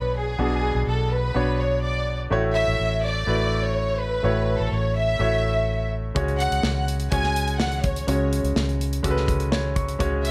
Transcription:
0.00 0.35 B1 medium
0.00 0.39 B2 medium
0.00 0.39 B3 medium
0.00 0.39 D4 medium
0.00 0.40 F#4 medium
0.00 2.33 A4 soft
0.00 0.16 B4 medium
0.00 1.36 C#5 medium
0.00 2.34 F#5 soft
0.18 0.85 G#4 medium
0.39 0.73 B1 medium
0.39 1.08 B2 medium
0.39 1.15 B3 medium
0.39 1.15 D4 medium
0.39 1.15 F#4 medium
0.39 1.16 G#4 medium
0.75 0.86 B1 medium
0.87 1.32 B1 medium
0.87 1.13 A4 medium
1.13 1.60 B4 medium
1.34 2.28 B1 medium
1.34 2.11 B3 medium
1.34 2.11 D4 medium
1.34 2.11 F#4 medium
1.34 2.12 C#5 medium
1.61 1.84 C#5 medium
1.84 2.17 D5 medium
2.30 2.65 A1 medium
2.30 2.99 A2 medium
2.30 3.07 A3 medium
2.30 3.07 E4 medium
2.30 3.07 F#4 medium
2.30 3.08 C#5 medium
2.55 3.00 E5 medium
2.68 2.79 A1 medium
2.80 3.24 A1 medium
3.04 3.64 D5 medium
3.27 4.20 A1 medium
3.27 4.03 A3 medium
3.27 4.03 E4 medium
3.27 4.03 F#4 medium
3.27 4.04 B4 medium
3.65 4.00 C#5 medium
4.00 4.60 B4 medium
4.23 4.57 A1 medium
4.23 4.92 A2 medium
4.23 4.99 A3 medium
4.23 4.99 E4 medium
4.23 5.00 F#4 medium
4.23 5.00 C#5 medium
4.60 4.71 A1 medium
4.60 4.72 A4 medium
4.72 5.17 A1 medium
4.72 4.96 C#5 medium
4.96 5.88 E5 medium
5.19 6.12 A1 medium
5.19 5.95 A3 medium
5.19 5.96 E4 medium
5.19 5.96 F#4 medium
5.19 5.96 C#5 medium
6.15 6.49 C#2 medium
6.15 6.84 C#3 medium
6.15 6.91 G#3 medium
6.15 6.91 C#4 medium
6.15 6.92 F#4 medium
6.15 6.92 C#5 medium
6.15 kick medium
6.15 closed hi-hat medium
6.28 closed hi-hat soft
6.40 6.85 F#5 medium
6.40 closed hi-hat medium
6.51 6.63 C#2 medium
6.51 closed hi-hat soft
6.63 7.08 C#2 medium
6.63 snare medium
6.88 closed hi-hat medium
7.00 closed hi-hat soft
7.11 8.04 C#2 medium
7.11 7.87 G#3 medium
7.11 7.88 C#4 medium
7.11 7.88 F#4 medium
7.11 7.88 C#5 medium
7.11 7.57 G#5 loud
7.11 kick medium
7.11 closed hi-hat medium
7.23 snare soft
7.36 closed hi-hat medium
7.48 closed hi-hat soft
7.60 7.85 F#5 medium
7.60 snare medium
7.72 closed hi-hat soft
7.84 8.32 C#5 medium
7.84 kick medium
7.84 closed hi-hat medium
7.96 closed hi-hat soft
8.07 8.42 C#2 medium
8.07 8.76 C#3 medium
8.07 8.83 G#3 medium
8.07 8.84 C#4 medium
8.07 8.84 F#4 medium
8.07 8.84 C#5 medium
8.07 closed hi-hat medium
8.33 closed hi-hat medium
8.44 8.55 C#2 medium
8.44 closed hi-hat soft
8.56 9.01 C#2 medium
8.56 snare medium
8.69 closed hi-hat soft
8.81 closed hi-hat medium
8.93 closed hi-hat soft
9.03 9.96 C#2 medium
9.03 9.79 G#3 medium
9.03 9.80 C#4 medium
9.03 9.80 F#4 medium
9.03 9.10 A4 medium
9.03 kick medium
9.03 closed hi-hat medium
9.11 9.83 B4 medium
9.17 snare soft
9.28 kick medium
9.28 closed hi-hat medium
9.40 closed hi-hat soft
9.52 9.74 C#5 medium
9.52 snare medium
9.76 9.98 C#6 medium
9.76 kick medium
9.76 closed hi-hat medium
9.89 closed hi-hat soft
9.99 10.30 C#2 medium
9.99 10.30 C#3 medium
9.99 10.30 G#3 medium
9.99 10.30 C#4 medium
9.99 10.30 F#4 medium
9.99 10.30 C#5 medium
9.99 kick medium
9.99 closed hi-hat medium
10.25 10.30 E5 medium
10.25 closed hi-hat medium

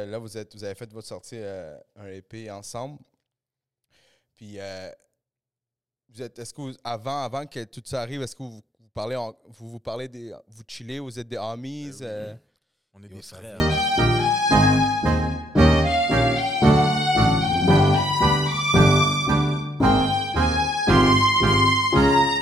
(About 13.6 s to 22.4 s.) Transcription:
13.60 13.70 D#5 medium
13.70 14.20 G5 medium
13.97 14.20 A#1 medium
13.97 14.21 A#1 soft
13.97 14.20 A#2 medium
13.97 14.20 D#3 soft
13.97 14.20 G3 soft
13.97 14.20 A#3 soft
13.97 14.21 D#4 soft
13.97 14.20 G4 soft
13.97 14.20 G4 medium
14.23 15.30 G#5 loud
14.50 14.73 G#1 medium
14.50 14.74 G#2 medium
14.50 14.73 D#3 medium
14.50 14.73 G#3 medium
14.50 14.73 C4 medium
14.50 14.74 C4 medium
14.50 14.73 D#4 medium
14.50 14.74 G#4 medium
15.03 15.26 D#1 medium
15.03 15.26 D#2 medium
15.03 15.26 D#3 soft
15.03 15.26 G#3 soft
15.03 15.26 C4 soft
15.03 15.27 C4 soft
15.03 15.27 D#4 soft
15.03 15.26 G#4 medium
15.03 15.27 G#4 medium
15.55 15.79 D#2 medium
15.55 15.79 D#3 medium
15.55 15.79 A#3 medium
15.55 15.79 C#4 medium
15.55 15.80 D#4 medium
15.55 15.79 G4 medium
15.55 15.80 G4 medium
15.55 15.82 D#5 medium
15.87 16.38 F5 medium
16.09 16.32 A#1 medium
16.09 16.32 A#2 soft
16.09 16.32 D#3 soft
16.09 16.32 A#3 soft
16.09 16.32 C#4 soft
16.09 16.32 D#4 soft
16.09 16.32 G4 soft
16.09 16.33 G4 medium
16.38 16.63 G5 medium
16.62 16.85 D2 medium
16.62 16.84 D3 medium
16.62 16.85 F#3 medium
16.62 16.84 A3 medium
16.62 16.85 A3 medium
16.62 16.85 D4 medium
16.62 16.85 F#4 medium
16.62 17.42 F#5 loud
17.15 17.38 A1 medium
17.15 17.38 A2 medium
17.15 17.37 D3 soft
17.15 17.38 F#3 soft
17.15 17.38 A3 soft
17.15 17.38 A3 medium
17.15 17.38 D4 soft
17.15 17.38 F#4 medium
17.42 17.68 F1 medium
17.42 17.95 G5 medium
17.49 17.55 E2 soft
17.55 17.62 F2 medium
17.62 17.69 F#2 medium
17.68 17.90 G1 medium
17.68 17.91 G1 medium
17.68 17.90 G2 medium
17.68 17.90 D3 medium
17.68 17.90 G3 medium
17.68 17.90 B3 medium
17.68 17.91 B3 medium
17.68 17.91 D4 medium
17.68 17.90 G4 medium
17.68 17.91 G4 medium
17.96 18.49 B5 loud
18.20 18.44 D2 soft
18.20 18.44 D2 medium
18.20 18.44 D3 medium
18.20 18.43 G3 soft
18.20 18.43 B3 soft
18.20 18.44 B3 medium
18.20 18.44 D4 soft
18.20 18.43 G4 soft
18.20 18.44 G4 medium
18.48 19.55 D6 loud
18.74 18.97 G1 medium
18.74 18.97 G2 medium
18.74 18.97 D3 medium
18.74 18.97 G3 medium
18.74 18.97 B3 medium
18.74 18.97 D4 medium
18.74 18.97 G4 medium
19.27 19.50 D2 medium
19.27 19.50 D3 medium
19.27 19.50 G3 soft
19.27 19.51 B3 soft
19.27 19.51 D4 soft
19.27 19.50 G4 soft
19.27 19.51 G4 soft
19.80 20.04 G#1 medium
19.80 20.03 G#2 medium
19.80 20.03 D#3 medium
19.80 20.03 A#3 medium
19.80 20.04 A#3 medium
19.80 20.04 C4 medium
19.80 20.04 G#4 medium
19.80 20.32 G5 medium
20.34 20.57 D#1 medium
20.34 20.57 D#2 soft
20.34 20.58 D#2 medium
20.34 20.57 D#3 soft
20.34 20.58 A#3 soft
20.34 20.57 C4 soft
20.34 20.58 C4 soft
20.34 20.57 G#4 soft
20.34 20.58 G#4 medium
20.34 20.89 G#5 medium
20.87 21.10 G#1 medium
20.87 21.11 G#1 medium
20.87 21.10 G#2 medium
20.87 21.10 F3 medium
20.87 21.10 G#3 medium
20.87 21.11 G#3 medium
20.87 21.10 C4 medium
20.87 21.11 F4 medium
20.87 21.10 G4 medium
20.87 21.11 G4 medium
20.87 21.42 C6 loud
21.40 21.63 G#1 medium
21.40 21.64 G#1 medium
21.40 21.64 G#2 medium
21.40 21.63 F3 soft
21.40 21.63 G#3 soft
21.40 21.64 G#3 soft
21.40 21.64 C4 soft
21.40 21.64 F4 soft
21.40 21.64 G4 medium
21.40 21.64 G4 soft
21.45 21.93 C6 medium
21.92 22.16 C#2 medium
21.92 22.17 C#2 medium
21.92 22.16 C#3 medium
21.92 22.16 F3 medium
21.92 22.16 G#3 medium
21.92 22.16 C#4 medium
21.92 22.17 C#4 medium
21.92 22.17 F4 medium
21.92 22.16 G#4 medium
21.92 22.17 G#4 medium
21.97 22.42 A#5 loud

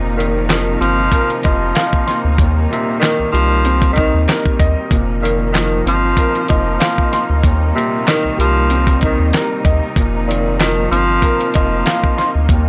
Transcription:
0.00 0.77 F1 loud
0.00 2.39 A#2 medium
0.00 4.88 C3 medium
0.00 2.36 F3 medium
0.00 4.87 A#3 medium
0.00 4.88 D#4 medium
0.17 0.46 A#2 medium
0.17 2.38 D#3 medium
0.17 closed hi-hat medium
0.49 0.77 D#3 medium
0.49 2.39 F3 medium
0.49 snare loud
0.49 clap medium
0.49 closed hi-hat medium
0.81 1.09 G1 loud
0.81 1.40 F3 loud
0.81 2.39 C4 medium
0.81 closed hi-hat medium
1.12 2.39 A#4 loud
1.12 kick medium
1.12 closed hi-hat medium
1.30 closed hi-hat medium
1.43 1.73 F1 medium
1.43 2.35 F3 medium
1.43 2.39 D#5 medium
1.43 kick loud
1.43 closed hi-hat medium
1.75 2.38 F5 loud
1.75 snare loud
1.75 clap loud
1.75 closed hi-hat medium
1.93 kick medium
2.07 2.39 C6 medium
2.07 snare soft
2.07 closed hi-hat medium
2.25 2.37 D2 medium
2.38 2.67 D#2 loud
2.38 4.91 D#2 medium
2.38 4.88 G3 medium
2.38 kick loud
2.38 closed hi-hat medium
2.71 4.90 A#2 medium
2.71 2.99 C3 medium
2.71 closed hi-hat medium
3.00 3.29 D#3 medium
3.00 4.92 D#3 medium
3.00 snare loud
3.00 clap medium
3.00 closed hi-hat medium
3.19 3.25 C2 medium
3.32 4.10 C2 medium
3.32 3.92 F3 loud
3.32 4.91 G3 medium
3.32 closed hi-hat medium
3.65 4.91 C4 loud
3.65 closed hi-hat medium
3.82 kick medium
3.82 closed hi-hat medium
3.93 4.23 D#3 medium
3.93 4.91 D#4 medium
3.93 closed hi-hat medium
3.98 kick loud
4.14 4.27 D#2 medium
4.28 4.91 A#4 loud
4.28 snare loud
4.28 clap medium
4.28 closed hi-hat medium
4.46 kick medium
4.60 4.75 D#2 loud
4.60 4.91 D#5 medium
4.60 kick loud
4.60 closed hi-hat medium
4.91 5.82 F1 loud
4.91 7.44 A#2 medium
4.91 12.68 C3 medium
4.91 7.42 F3 medium
4.91 9.93 A#3 medium
4.91 12.68 D#4 medium
4.91 kick loud
4.91 closed hi-hat medium
5.22 5.51 A#2 medium
5.22 7.44 D#3 medium
5.22 closed hi-hat medium
5.52 5.82 D#3 medium
5.52 7.44 F3 medium
5.52 snare loud
5.52 clap medium
5.52 closed hi-hat medium
5.86 6.14 G1 loud
5.86 6.46 F3 loud
5.86 7.44 C4 medium
5.86 closed hi-hat medium
6.17 7.44 A#4 loud
6.17 kick medium
6.17 closed hi-hat medium
6.35 closed hi-hat medium
6.48 6.78 F1 medium
6.48 7.40 F3 medium
6.48 7.44 D#5 medium
6.48 kick loud
6.48 closed hi-hat medium
6.80 7.44 F5 loud
6.80 snare loud
6.80 clap loud
6.80 closed hi-hat medium
6.98 kick medium
7.12 7.44 C6 medium
7.12 snare soft
7.12 closed hi-hat medium
7.30 7.42 D2 medium
7.44 7.72 D#2 loud
7.44 9.97 D#2 medium
7.44 9.94 G3 medium
7.44 kick loud
7.44 closed hi-hat loud
7.75 9.95 A#2 medium
7.75 8.04 C3 medium
7.75 closed hi-hat medium
8.07 8.36 D#3 medium
8.07 9.97 D#3 medium
8.07 snare loud
8.07 clap medium
8.07 closed hi-hat medium
8.25 8.30 C2 soft
8.38 9.15 C2 medium
8.38 8.99 F3 medium
8.38 9.96 G3 medium
8.38 closed hi-hat medium
8.70 9.97 C4 loud
8.70 closed hi-hat medium
8.87 kick medium
8.87 closed hi-hat medium
9.01 9.32 D#3 medium
9.01 9.96 D#4 medium
9.01 kick loud
9.01 closed hi-hat medium
9.19 9.32 D#2 medium
9.33 9.97 A#4 loud
9.33 snare loud
9.33 clap loud
9.33 closed hi-hat medium
9.65 9.80 D#2 medium
9.65 9.96 D#5 medium
9.65 kick loud
9.65 closed hi-hat medium
9.96 10.87 F1 loud
9.96 12.49 A#2 medium
9.96 12.47 F3 medium
9.96 12.68 A#3 medium
9.96 kick loud
9.96 closed hi-hat loud
10.27 10.56 A#2 medium
10.27 12.49 D#3 medium
10.27 closed hi-hat medium
10.59 10.88 D#3 medium
10.59 12.49 F3 medium
10.59 snare loud
10.59 clap medium
10.59 closed hi-hat medium
10.91 11.19 G1 loud
10.91 11.51 F3 loud
10.91 12.49 C4 medium
10.91 closed hi-hat medium
11.22 12.50 A#4 loud
11.22 kick medium
11.22 closed hi-hat medium
11.41 closed hi-hat medium
11.54 11.83 F1 medium
11.54 12.46 F3 medium
11.54 12.49 D#5 medium
11.54 kick loud
11.54 closed hi-hat medium
11.86 12.49 F5 loud
11.86 snare loud
11.86 clap loud
11.86 closed hi-hat medium
12.04 kick medium
12.18 12.49 C6 medium
12.18 snare soft
12.18 closed hi-hat medium
12.35 12.48 D2 medium
12.49 12.68 D#2 loud
12.49 12.68 D#2 medium
12.49 12.68 G3 medium
12.49 kick loud
12.49 closed hi-hat loud

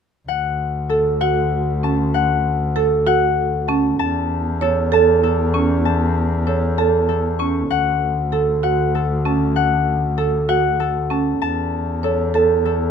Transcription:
0.28 3.89 D2 medium
0.28 1.19 F#5 medium
0.89 2.75 A4 medium
0.89 1.10 A4 medium
1.21 1.41 F#4 medium
1.21 2.13 F#5 medium
1.83 2.03 C#4 medium
1.83 3.67 A5 medium
2.14 3.05 F#5 medium
2.76 4.61 A4 medium
2.76 2.96 A4 medium
3.07 3.27 F#4 medium
3.07 4.01 F#5 medium
3.68 3.89 C#4 medium
3.68 3.98 A5 medium
3.99 7.60 E2 medium
3.99 4.92 A5 medium
4.61 5.22 A4 medium
4.61 4.81 C#5 medium
4.92 5.12 A4 medium
4.92 5.84 A5 medium
5.23 6.45 A4 medium
5.54 5.74 C#4 medium
5.54 7.38 C#6 medium
5.85 6.77 A5 medium
6.47 7.07 A4 medium
6.47 6.67 C#5 soft
6.78 6.98 A4 medium
6.78 9.24 A5 medium
7.09 8.31 A4 soft
7.39 7.60 C#4 medium
7.39 11.29 C#6 soft
7.70 11.31 D2 medium
7.70 8.62 F#5 medium
8.32 8.52 A4 medium
8.32 8.94 A4 medium
8.63 8.83 F#4 medium
8.63 9.55 F#5 medium
8.95 10.16 A4 medium
9.25 9.45 C#4 medium
9.25 11.09 A5 medium
9.56 10.47 F#5 medium
10.18 10.79 A4 medium
10.18 10.38 A4 medium
10.49 10.69 F#4 medium
10.49 11.43 F#5 medium
10.80 12.03 A4 medium
11.10 11.31 C#4 medium
11.10 11.40 A5 medium
11.41 12.90 E2 medium
11.41 12.34 A5 medium
12.03 12.64 A4 medium
12.03 12.24 C#5 medium
12.34 12.54 A4 medium
12.34 12.90 A5 medium
12.65 12.90 A4 medium

